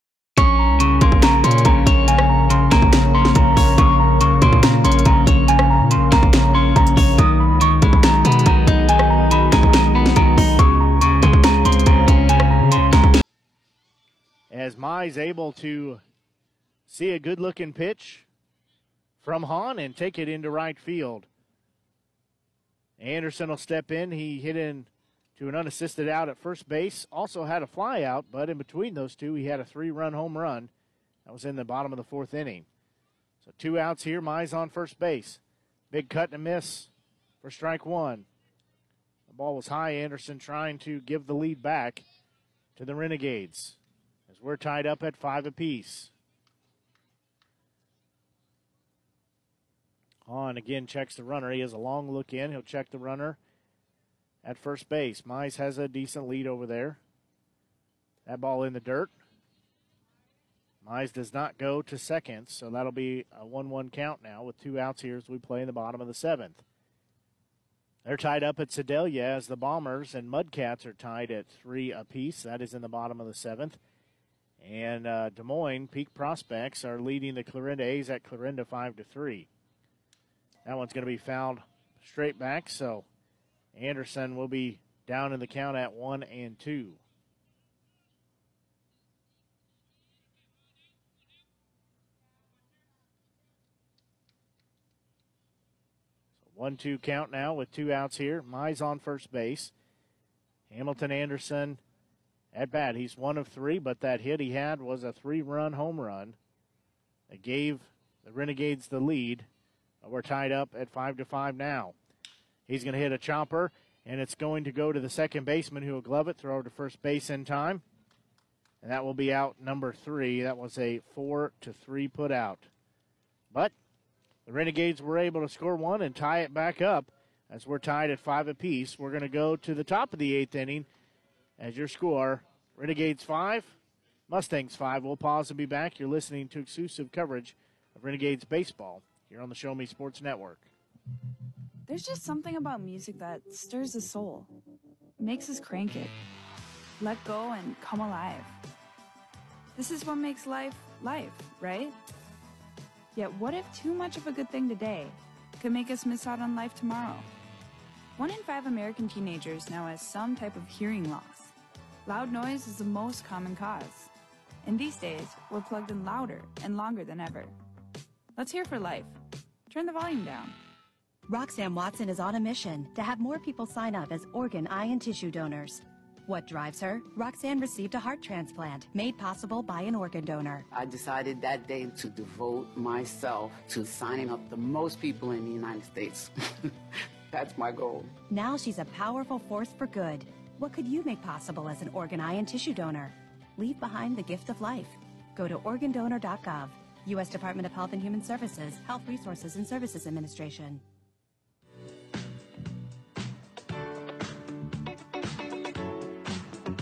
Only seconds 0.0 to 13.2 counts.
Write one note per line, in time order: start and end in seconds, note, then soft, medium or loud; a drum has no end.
0.38 0.71 A#1 loud
0.38 7.15 A#3 medium
0.38 1.43 C#4 medium
0.38 7.14 A#4 medium
0.38 7.14 C#5 medium
0.38 7.14 F5 medium
0.38 0.54 C#6 loud
0.38 kick loud
0.38 closed hi-hat medium
0.59 0.75 A#5 medium
0.69 1.00 C2 loud
0.80 1.21 C#3 medium
0.80 0.97 C#6 medium
0.80 closed hi-hat medium
1.01 1.42 A#1 loud
1.01 2.08 A#3 medium
1.01 1.18 C6 medium
1.01 kick medium
1.01 closed hi-hat medium
1.12 kick medium
1.22 1.64 C#3 medium
1.22 1.39 A#5 medium
1.22 finger snap loud
1.22 snare loud
1.22 closed hi-hat medium
1.44 1.64 A#2 loud
1.44 2.50 C#4 medium
1.44 1.60 C6 medium
1.44 closed hi-hat medium
1.51 closed hi-hat medium
1.58 closed hi-hat soft
1.65 1.86 A#1 loud
1.65 2.06 C#3 medium
1.65 1.82 A#5 medium
1.65 kick loud
1.65 closed hi-hat medium
1.87 2.68 A#1 loud
1.87 2.93 C#5 medium
1.87 kick medium
1.87 closed hi-hat medium
2.08 2.49 C#3 medium
2.08 2.24 G#5 medium
2.08 closed hi-hat medium
2.19 cross-stick loud
2.29 2.45 A#5 medium
2.50 2.92 C#3 medium
2.50 2.67 C6 medium
2.50 closed hi-hat medium
2.71 3.33 A#1 loud
2.71 3.78 A#3 medium
2.71 3.12 A#5 medium
2.71 finger snap medium
2.71 kick loud
2.71 snare medium
2.71 closed hi-hat medium
2.82 kick medium
2.93 3.34 C#3 medium
2.93 finger snap loud
2.93 snare loud
2.93 closed hi-hat medium
3.14 4.21 C#4 medium
3.14 3.31 C6 medium
3.25 snare medium
3.35 3.56 A#1 loud
3.35 3.77 C#3 medium
3.35 3.76 A#5 medium
3.35 kick loud
3.35 closed hi-hat medium
3.57 3.77 A#1 loud
3.57 4.63 C#5 loud
3.57 kick medium
3.57 open hi-hat medium
3.78 4.22 A#1 loud
3.78 4.20 C#3 loud
3.78 3.95 C#6 loud
3.78 kick loud
3.78 closed hi-hat medium
4.00 4.16 A#5 medium
4.21 4.33 C2 loud
4.21 4.62 C#3 medium
4.21 4.37 C#6 medium
4.21 closed hi-hat medium
4.31 4.41 A#1 loud
4.42 4.83 A#2 loud
4.42 5.49 A#3 medium
4.42 4.58 C6 loud
4.42 kick medium
4.42 closed hi-hat medium
4.53 kick medium
4.63 5.05 C#3 medium
4.63 4.80 A#5 medium
4.63 finger snap loud
4.63 snare loud
4.63 closed hi-hat medium
4.84 5.05 A#1 loud
4.84 5.91 C#4 medium
4.84 5.01 C6 medium
4.84 closed hi-hat medium
4.92 closed hi-hat medium
4.99 closed hi-hat soft
5.05 5.26 A#1 loud
5.05 5.47 C#3 medium
5.05 5.22 A#5 medium
5.05 kick loud
5.05 closed hi-hat medium
5.27 5.82 A#1 loud
5.27 6.33 C#5 medium
5.27 kick medium
5.27 closed hi-hat medium
5.48 5.90 C#3 loud
5.48 5.65 G#5 medium
5.48 closed hi-hat medium
5.59 cross-stick loud
5.70 5.86 A#5 medium
5.80 5.98 A#2 loud
5.91 6.32 C#3 medium
5.91 6.07 C6 medium
5.91 closed hi-hat medium
5.96 6.11 A#1 loud
6.12 6.73 A#1 loud
6.12 7.18 A#3 medium
6.12 6.52 A#5 medium
6.12 finger snap medium
6.12 kick loud
6.12 snare medium
6.12 closed hi-hat medium
6.23 kick medium
6.33 6.75 C#3 medium
6.33 finger snap loud
6.33 snare loud
6.33 closed hi-hat medium
6.55 7.18 C#4 medium
6.55 6.71 C6 medium
6.76 6.96 A#1 loud
6.76 7.19 C#3 medium
6.76 7.16 A#5 medium
6.76 kick loud
6.76 closed hi-hat medium
6.87 closed hi-hat medium
6.97 7.18 A#1 loud
6.97 7.18 C#5 medium
6.97 kick medium
6.97 open hi-hat medium
7.18 7.52 B1 loud
7.18 10.56 B3 medium
7.18 10.56 F#4 medium
7.18 10.56 G#4 medium
7.18 10.56 D#5 medium
7.18 7.35 D#6 loud
7.18 kick loud
7.18 closed hi-hat medium
7.40 7.56 B5 medium
7.50 7.81 C#2 loud
7.61 8.03 D#3 medium
7.61 7.78 C#6 loud
7.61 closed hi-hat medium
7.82 8.23 B1 loud
7.82 8.89 G#3 medium
7.82 7.99 B5 medium
7.82 kick loud
7.82 closed hi-hat medium
7.93 kick medium
8.03 8.45 D#3 medium
8.03 8.20 A#5 medium
8.03 finger snap loud
8.03 snare loud
8.03 closed hi-hat medium
8.25 8.45 B2 loud
8.25 9.31 B3 medium
8.25 8.41 B5 medium
8.25 closed hi-hat medium
8.32 closed hi-hat medium
8.39 closed hi-hat soft
8.46 8.67 B1 loud
8.46 8.88 D#3 medium
8.46 8.63 A#5 medium
8.46 kick loud
8.46 closed hi-hat medium
8.67 9.49 B1 loud
8.67 9.74 D#4 medium
8.67 kick medium
8.67 closed hi-hat medium
8.89 9.30 D#3 medium
8.89 9.05 G#5 medium
8.89 closed hi-hat medium
8.99 cross-stick loud
9.10 9.26 A#5 medium
9.31 9.73 D#3 medium
9.31 9.48 B5 medium
9.31 closed hi-hat medium
9.52 10.14 B1 loud
9.52 10.59 G#3 medium
9.52 9.93 A#5 medium
9.52 finger snap medium
9.52 kick loud
9.52 snare medium
9.52 closed hi-hat medium
9.63 kick medium
9.73 10.15 D#3 medium
9.73 finger snap loud
9.73 snare loud
9.73 closed hi-hat medium
9.95 10.59 B3 medium
9.95 10.12 B5 medium
10.06 snare medium
10.16 10.37 B1 loud
10.16 10.59 D#3 medium
10.16 10.56 A#5 medium
10.16 kick loud
10.16 closed hi-hat medium
10.38 10.58 B1 loud
10.38 10.59 D#4 medium
10.38 kick medium
10.38 open hi-hat medium
10.59 11.03 C#2 loud
10.59 13.21 C#3 medium
10.59 11.01 C#3 loud
10.59 13.21 G#4 medium
10.59 13.21 C5 medium
10.59 13.21 F5 medium
10.59 10.75 C#6 loud
10.59 kick loud
10.59 closed hi-hat medium
10.80 10.97 A#5 medium
11.01 11.14 D#2 loud
11.01 11.43 C#3 medium
11.01 11.18 C#6 medium
11.01 closed hi-hat medium
11.12 11.22 C#2 loud
11.23 11.33 C#3 loud
11.23 12.29 G#3 medium
11.23 11.39 C6 medium
11.23 kick loud
11.23 closed hi-hat medium
11.33 11.64 C#2 loud
11.33 kick medium
11.44 11.86 C#3 medium
11.44 11.61 A#5 medium
11.44 finger snap loud
11.44 snare loud
11.44 closed hi-hat medium
11.65 11.86 C#2 loud
11.65 12.72 C4 medium
11.65 11.82 C6 medium
11.65 closed hi-hat medium
11.72 closed hi-hat medium
11.79 closed hi-hat soft
11.86 12.07 C#2 loud
11.86 12.28 C#3 medium
11.86 12.03 A#5 medium
11.86 kick loud
11.86 closed hi-hat medium
12.08 12.62 C#2 loud
12.08 13.14 C#4 medium
12.08 kick medium
12.08 closed hi-hat medium
12.29 12.70 C#3 medium
12.29 12.45 G#5 medium
12.29 closed hi-hat medium
12.40 cross-stick loud
12.50 12.67 A#5 medium
12.61 12.78 C#3 loud
12.72 13.13 C#3 medium
12.72 12.88 C6 medium
12.72 closed hi-hat medium
12.77 12.92 C#2 loud
12.93 13.03 C#2 loud
12.93 13.21 G#3 medium
12.93 13.21 A#5 medium
12.93 finger snap medium
12.93 kick loud
12.93 snare medium
12.93 closed hi-hat medium
13.04 13.21 C#2 loud
13.04 kick medium
13.14 13.21 C#3 medium
13.14 finger snap loud
13.14 snare loud
13.14 closed hi-hat medium